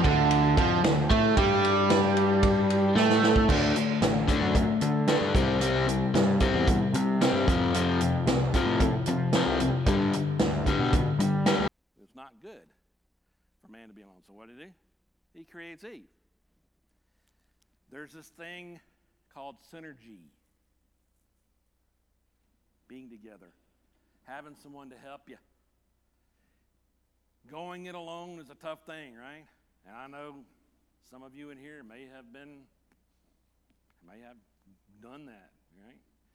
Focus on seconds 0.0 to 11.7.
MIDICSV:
0, 0, Header, 1, 4, 480
1, 0, Start_track
1, 0, Tempo, 530973
1, 1243, Time_signature, 4, 2, 24, 8
1, 10558, End_track
2, 0, Start_track
2, 0, Title_t, "Overdriven electric guitar"
2, 0, Program_c, 0, 29
2, 39, Note_on_c, 0, 50, 106
2, 514, Note_off_c, 0, 50, 0
2, 523, Note_on_c, 0, 53, 92
2, 756, Note_off_c, 0, 53, 0
2, 767, Note_on_c, 0, 50, 79
2, 957, Note_off_c, 0, 50, 0
2, 1002, Note_on_c, 0, 57, 101
2, 1235, Note_off_c, 0, 57, 0
2, 1251, Note_on_c, 0, 55, 101
2, 2675, Note_off_c, 0, 55, 0
2, 2679, Note_on_c, 0, 57, 100
2, 3153, Note_off_c, 0, 57, 0
2, 3153, Note_on_c, 0, 50, 76
2, 3164, Note_on_c, 0, 57, 78
2, 3171, Note_on_c, 0, 62, 88
2, 3382, Note_off_c, 0, 50, 0
2, 3388, Note_off_c, 0, 57, 0
2, 3392, Note_off_c, 0, 62, 0
2, 3403, Note_on_c, 0, 50, 59
2, 3403, Note_on_c, 0, 57, 64
2, 3618, Note_off_c, 0, 50, 0
2, 3618, Note_off_c, 0, 57, 0
2, 3643, Note_on_c, 0, 50, 66
2, 3647, Note_on_c, 0, 57, 67
2, 3855, Note_off_c, 0, 50, 0
2, 3860, Note_off_c, 0, 57, 0
2, 3866, Note_on_c, 0, 50, 77
2, 3876, Note_on_c, 0, 57, 84
2, 3884, Note_on_c, 0, 62, 84
2, 4100, Note_off_c, 0, 50, 0
2, 4105, Note_off_c, 0, 57, 0
2, 4109, Note_off_c, 0, 62, 0
2, 4123, Note_on_c, 0, 50, 71
2, 4126, Note_on_c, 0, 57, 75
2, 4338, Note_off_c, 0, 50, 0
2, 4340, Note_off_c, 0, 57, 0
2, 4357, Note_on_c, 0, 50, 57
2, 4358, Note_on_c, 0, 57, 67
2, 4576, Note_off_c, 0, 50, 0
2, 4576, Note_off_c, 0, 57, 0
2, 4596, Note_on_c, 0, 50, 91
2, 4601, Note_on_c, 0, 57, 93
2, 4604, Note_on_c, 0, 62, 96
2, 4825, Note_off_c, 0, 50, 0
2, 4828, Note_off_c, 0, 57, 0
2, 4829, Note_off_c, 0, 62, 0
2, 4833, Note_on_c, 0, 48, 89
2, 4840, Note_on_c, 0, 55, 98
2, 4845, Note_on_c, 0, 60, 93
2, 5060, Note_off_c, 0, 48, 0
2, 5066, Note_off_c, 0, 60, 0
2, 5067, Note_off_c, 0, 55, 0
2, 5071, Note_on_c, 0, 48, 76
2, 5077, Note_on_c, 0, 60, 82
2, 5078, Note_on_c, 0, 55, 78
2, 5301, Note_off_c, 0, 48, 0
2, 5306, Note_off_c, 0, 55, 0
2, 5306, Note_off_c, 0, 60, 0
2, 5311, Note_on_c, 0, 48, 57
2, 5316, Note_on_c, 0, 55, 68
2, 5534, Note_off_c, 0, 48, 0
2, 5536, Note_off_c, 0, 55, 0
2, 5552, Note_on_c, 0, 48, 61
2, 5555, Note_on_c, 0, 55, 72
2, 5774, Note_off_c, 0, 48, 0
2, 5775, Note_off_c, 0, 55, 0
2, 5793, Note_on_c, 0, 48, 83
2, 5799, Note_on_c, 0, 55, 91
2, 5802, Note_on_c, 0, 60, 103
2, 6024, Note_off_c, 0, 48, 0
2, 6027, Note_off_c, 0, 55, 0
2, 6029, Note_off_c, 0, 60, 0
2, 6039, Note_on_c, 0, 48, 77
2, 6042, Note_on_c, 0, 55, 79
2, 6258, Note_off_c, 0, 48, 0
2, 6259, Note_off_c, 0, 55, 0
2, 6286, Note_on_c, 0, 48, 64
2, 6291, Note_on_c, 0, 55, 60
2, 6501, Note_off_c, 0, 48, 0
2, 6504, Note_off_c, 0, 55, 0
2, 6522, Note_on_c, 0, 48, 85
2, 6525, Note_on_c, 0, 60, 99
2, 6526, Note_on_c, 0, 55, 102
2, 6749, Note_off_c, 0, 48, 0
2, 6751, Note_off_c, 0, 55, 0
2, 6751, Note_off_c, 0, 60, 0
2, 6759, Note_on_c, 0, 41, 84
2, 6762, Note_on_c, 0, 48, 92
2, 6771, Note_on_c, 0, 53, 90
2, 6986, Note_off_c, 0, 41, 0
2, 6990, Note_off_c, 0, 48, 0
2, 6994, Note_off_c, 0, 53, 0
2, 6997, Note_on_c, 0, 41, 83
2, 7006, Note_on_c, 0, 48, 88
2, 7006, Note_on_c, 0, 53, 89
2, 7227, Note_off_c, 0, 41, 0
2, 7232, Note_off_c, 0, 48, 0
2, 7232, Note_off_c, 0, 53, 0
2, 7244, Note_on_c, 0, 41, 57
2, 7249, Note_on_c, 0, 48, 68
2, 7461, Note_off_c, 0, 41, 0
2, 7464, Note_off_c, 0, 48, 0
2, 7485, Note_on_c, 0, 41, 61
2, 7492, Note_on_c, 0, 48, 74
2, 7702, Note_off_c, 0, 41, 0
2, 7705, Note_off_c, 0, 48, 0
2, 7726, Note_on_c, 0, 41, 77
2, 7735, Note_on_c, 0, 48, 88
2, 7739, Note_on_c, 0, 53, 95
2, 7952, Note_off_c, 0, 41, 0
2, 7957, Note_off_c, 0, 48, 0
2, 7959, Note_off_c, 0, 53, 0
2, 7968, Note_on_c, 0, 41, 66
2, 7975, Note_on_c, 0, 48, 82
2, 8183, Note_off_c, 0, 41, 0
2, 8187, Note_off_c, 0, 48, 0
2, 8209, Note_on_c, 0, 41, 55
2, 8217, Note_on_c, 0, 48, 70
2, 8424, Note_off_c, 0, 41, 0
2, 8428, Note_off_c, 0, 48, 0
2, 8454, Note_on_c, 0, 41, 83
2, 8461, Note_on_c, 0, 48, 93
2, 8463, Note_on_c, 0, 53, 95
2, 8677, Note_off_c, 0, 41, 0
2, 8680, Note_off_c, 0, 48, 0
2, 8681, Note_off_c, 0, 53, 0
2, 8689, Note_on_c, 0, 41, 64
2, 8693, Note_on_c, 0, 48, 74
2, 8905, Note_off_c, 0, 41, 0
2, 8907, Note_off_c, 0, 48, 0
2, 8928, Note_on_c, 0, 43, 82
2, 8929, Note_on_c, 0, 50, 88
2, 8937, Note_on_c, 0, 55, 97
2, 9154, Note_off_c, 0, 43, 0
2, 9154, Note_off_c, 0, 50, 0
2, 9158, Note_off_c, 0, 55, 0
2, 9173, Note_on_c, 0, 43, 57
2, 9174, Note_on_c, 0, 50, 69
2, 9387, Note_off_c, 0, 43, 0
2, 9387, Note_off_c, 0, 50, 0
2, 9406, Note_on_c, 0, 43, 66
2, 9407, Note_on_c, 0, 50, 71
2, 9624, Note_off_c, 0, 43, 0
2, 9624, Note_off_c, 0, 50, 0
2, 9650, Note_on_c, 0, 43, 81
2, 9650, Note_on_c, 0, 50, 87
2, 9663, Note_on_c, 0, 55, 91
2, 9875, Note_off_c, 0, 43, 0
2, 9875, Note_off_c, 0, 50, 0
2, 9881, Note_off_c, 0, 55, 0
2, 9899, Note_on_c, 0, 43, 75
2, 9902, Note_on_c, 0, 50, 79
2, 10110, Note_off_c, 0, 43, 0
2, 10112, Note_off_c, 0, 50, 0
2, 10127, Note_on_c, 0, 43, 63
2, 10131, Note_on_c, 0, 50, 66
2, 10344, Note_off_c, 0, 43, 0
2, 10346, Note_off_c, 0, 50, 0
2, 10361, Note_on_c, 0, 43, 81
2, 10369, Note_on_c, 0, 50, 89
2, 10375, Note_on_c, 0, 55, 94
2, 10558, Note_off_c, 0, 43, 0
2, 10558, Note_off_c, 0, 50, 0
2, 10558, Note_off_c, 0, 55, 0
2, 10558, End_track
3, 0, Start_track
3, 0, Title_t, "Picked electric bass"
3, 0, Program_c, 1, 34
3, 41, Note_on_c, 1, 38, 88
3, 489, Note_off_c, 1, 38, 0
3, 516, Note_on_c, 1, 41, 89
3, 742, Note_off_c, 1, 41, 0
3, 747, Note_on_c, 1, 38, 77
3, 977, Note_off_c, 1, 38, 0
3, 998, Note_on_c, 1, 45, 98
3, 1223, Note_off_c, 1, 45, 0
3, 1234, Note_on_c, 1, 43, 92
3, 2641, Note_off_c, 1, 43, 0
3, 2672, Note_on_c, 1, 45, 91
3, 3123, Note_off_c, 1, 45, 0
3, 3154, Note_on_c, 1, 38, 86
3, 3354, Note_off_c, 1, 38, 0
3, 3631, Note_on_c, 1, 33, 87
3, 3833, Note_off_c, 1, 33, 0
3, 3988, Note_on_c, 1, 42, 70
3, 4191, Note_off_c, 1, 42, 0
3, 4353, Note_on_c, 1, 50, 71
3, 4653, Note_off_c, 1, 50, 0
3, 4711, Note_on_c, 1, 43, 66
3, 4815, Note_off_c, 1, 43, 0
3, 4832, Note_on_c, 1, 36, 97
3, 5430, Note_off_c, 1, 36, 0
3, 5550, Note_on_c, 1, 43, 87
3, 5754, Note_off_c, 1, 43, 0
3, 5910, Note_on_c, 1, 40, 82
3, 6113, Note_off_c, 1, 40, 0
3, 6269, Note_on_c, 1, 48, 80
3, 6572, Note_off_c, 1, 48, 0
3, 6625, Note_on_c, 1, 43, 78
3, 6732, Note_off_c, 1, 43, 0
3, 6760, Note_on_c, 1, 41, 92
3, 7356, Note_off_c, 1, 41, 0
3, 7472, Note_on_c, 1, 36, 93
3, 7676, Note_off_c, 1, 36, 0
3, 7829, Note_on_c, 1, 45, 80
3, 8034, Note_off_c, 1, 45, 0
3, 8203, Note_on_c, 1, 53, 83
3, 8502, Note_off_c, 1, 53, 0
3, 8557, Note_on_c, 1, 36, 68
3, 8759, Note_off_c, 1, 36, 0
3, 8915, Note_on_c, 1, 43, 93
3, 9118, Note_off_c, 1, 43, 0
3, 9407, Note_on_c, 1, 38, 87
3, 9605, Note_off_c, 1, 38, 0
3, 9757, Note_on_c, 1, 47, 77
3, 9959, Note_off_c, 1, 47, 0
3, 10114, Note_on_c, 1, 55, 79
3, 10417, Note_off_c, 1, 55, 0
3, 10479, Note_on_c, 1, 38, 69
3, 10558, Note_off_c, 1, 38, 0
3, 10558, End_track
4, 0, Start_track
4, 0, Title_t, "Drums"
4, 40, Note_on_c, 9, 36, 98
4, 43, Note_on_c, 9, 51, 65
4, 131, Note_off_c, 9, 36, 0
4, 133, Note_off_c, 9, 51, 0
4, 277, Note_on_c, 9, 51, 89
4, 368, Note_off_c, 9, 51, 0
4, 519, Note_on_c, 9, 36, 108
4, 525, Note_on_c, 9, 51, 67
4, 610, Note_off_c, 9, 36, 0
4, 615, Note_off_c, 9, 51, 0
4, 762, Note_on_c, 9, 51, 83
4, 763, Note_on_c, 9, 38, 107
4, 852, Note_off_c, 9, 51, 0
4, 854, Note_off_c, 9, 38, 0
4, 999, Note_on_c, 9, 36, 104
4, 1005, Note_on_c, 9, 51, 65
4, 1089, Note_off_c, 9, 36, 0
4, 1096, Note_off_c, 9, 51, 0
4, 1238, Note_on_c, 9, 51, 85
4, 1239, Note_on_c, 9, 36, 108
4, 1329, Note_off_c, 9, 36, 0
4, 1329, Note_off_c, 9, 51, 0
4, 1487, Note_on_c, 9, 51, 61
4, 1578, Note_off_c, 9, 51, 0
4, 1718, Note_on_c, 9, 51, 79
4, 1720, Note_on_c, 9, 38, 102
4, 1808, Note_off_c, 9, 51, 0
4, 1810, Note_off_c, 9, 38, 0
4, 1959, Note_on_c, 9, 51, 63
4, 2049, Note_off_c, 9, 51, 0
4, 2195, Note_on_c, 9, 51, 88
4, 2196, Note_on_c, 9, 36, 93
4, 2285, Note_off_c, 9, 51, 0
4, 2287, Note_off_c, 9, 36, 0
4, 2443, Note_on_c, 9, 51, 69
4, 2533, Note_off_c, 9, 51, 0
4, 2682, Note_on_c, 9, 38, 60
4, 2773, Note_off_c, 9, 38, 0
4, 2799, Note_on_c, 9, 38, 59
4, 2889, Note_off_c, 9, 38, 0
4, 2922, Note_on_c, 9, 38, 79
4, 3012, Note_off_c, 9, 38, 0
4, 3036, Note_on_c, 9, 36, 95
4, 3126, Note_off_c, 9, 36, 0
4, 3155, Note_on_c, 9, 36, 109
4, 3161, Note_on_c, 9, 49, 94
4, 3246, Note_off_c, 9, 36, 0
4, 3252, Note_off_c, 9, 49, 0
4, 3397, Note_on_c, 9, 42, 60
4, 3487, Note_off_c, 9, 42, 0
4, 3634, Note_on_c, 9, 42, 84
4, 3635, Note_on_c, 9, 38, 100
4, 3724, Note_off_c, 9, 42, 0
4, 3726, Note_off_c, 9, 38, 0
4, 3872, Note_on_c, 9, 36, 71
4, 3875, Note_on_c, 9, 42, 60
4, 3962, Note_off_c, 9, 36, 0
4, 3965, Note_off_c, 9, 42, 0
4, 4113, Note_on_c, 9, 36, 92
4, 4115, Note_on_c, 9, 42, 70
4, 4203, Note_off_c, 9, 36, 0
4, 4206, Note_off_c, 9, 42, 0
4, 4348, Note_on_c, 9, 42, 60
4, 4439, Note_off_c, 9, 42, 0
4, 4587, Note_on_c, 9, 42, 74
4, 4589, Note_on_c, 9, 38, 95
4, 4678, Note_off_c, 9, 42, 0
4, 4679, Note_off_c, 9, 38, 0
4, 4833, Note_on_c, 9, 36, 94
4, 4840, Note_on_c, 9, 42, 57
4, 4923, Note_off_c, 9, 36, 0
4, 4931, Note_off_c, 9, 42, 0
4, 5072, Note_on_c, 9, 42, 79
4, 5162, Note_off_c, 9, 42, 0
4, 5321, Note_on_c, 9, 42, 56
4, 5411, Note_off_c, 9, 42, 0
4, 5560, Note_on_c, 9, 42, 74
4, 5562, Note_on_c, 9, 38, 100
4, 5650, Note_off_c, 9, 42, 0
4, 5652, Note_off_c, 9, 38, 0
4, 5787, Note_on_c, 9, 42, 57
4, 5792, Note_on_c, 9, 36, 82
4, 5877, Note_off_c, 9, 42, 0
4, 5883, Note_off_c, 9, 36, 0
4, 6034, Note_on_c, 9, 36, 99
4, 6034, Note_on_c, 9, 42, 77
4, 6124, Note_off_c, 9, 36, 0
4, 6125, Note_off_c, 9, 42, 0
4, 6275, Note_on_c, 9, 42, 60
4, 6365, Note_off_c, 9, 42, 0
4, 6521, Note_on_c, 9, 42, 82
4, 6523, Note_on_c, 9, 38, 96
4, 6611, Note_off_c, 9, 42, 0
4, 6613, Note_off_c, 9, 38, 0
4, 6761, Note_on_c, 9, 36, 97
4, 6770, Note_on_c, 9, 42, 59
4, 6851, Note_off_c, 9, 36, 0
4, 6860, Note_off_c, 9, 42, 0
4, 7000, Note_on_c, 9, 42, 90
4, 7090, Note_off_c, 9, 42, 0
4, 7236, Note_on_c, 9, 42, 62
4, 7327, Note_off_c, 9, 42, 0
4, 7477, Note_on_c, 9, 42, 78
4, 7479, Note_on_c, 9, 38, 108
4, 7567, Note_off_c, 9, 42, 0
4, 7569, Note_off_c, 9, 38, 0
4, 7716, Note_on_c, 9, 42, 62
4, 7719, Note_on_c, 9, 36, 72
4, 7807, Note_off_c, 9, 42, 0
4, 7809, Note_off_c, 9, 36, 0
4, 7956, Note_on_c, 9, 42, 78
4, 7958, Note_on_c, 9, 36, 87
4, 8047, Note_off_c, 9, 42, 0
4, 8048, Note_off_c, 9, 36, 0
4, 8188, Note_on_c, 9, 42, 66
4, 8279, Note_off_c, 9, 42, 0
4, 8431, Note_on_c, 9, 42, 79
4, 8433, Note_on_c, 9, 38, 95
4, 8521, Note_off_c, 9, 42, 0
4, 8523, Note_off_c, 9, 38, 0
4, 8679, Note_on_c, 9, 42, 57
4, 8769, Note_off_c, 9, 42, 0
4, 8916, Note_on_c, 9, 42, 77
4, 8919, Note_on_c, 9, 36, 100
4, 9006, Note_off_c, 9, 42, 0
4, 9009, Note_off_c, 9, 36, 0
4, 9160, Note_on_c, 9, 42, 56
4, 9250, Note_off_c, 9, 42, 0
4, 9395, Note_on_c, 9, 42, 75
4, 9397, Note_on_c, 9, 38, 107
4, 9486, Note_off_c, 9, 42, 0
4, 9488, Note_off_c, 9, 38, 0
4, 9640, Note_on_c, 9, 36, 74
4, 9640, Note_on_c, 9, 42, 54
4, 9730, Note_off_c, 9, 36, 0
4, 9731, Note_off_c, 9, 42, 0
4, 9880, Note_on_c, 9, 42, 74
4, 9881, Note_on_c, 9, 36, 102
4, 9971, Note_off_c, 9, 42, 0
4, 9972, Note_off_c, 9, 36, 0
4, 10125, Note_on_c, 9, 42, 60
4, 10216, Note_off_c, 9, 42, 0
4, 10359, Note_on_c, 9, 42, 74
4, 10361, Note_on_c, 9, 38, 100
4, 10450, Note_off_c, 9, 42, 0
4, 10452, Note_off_c, 9, 38, 0
4, 10558, End_track
0, 0, End_of_file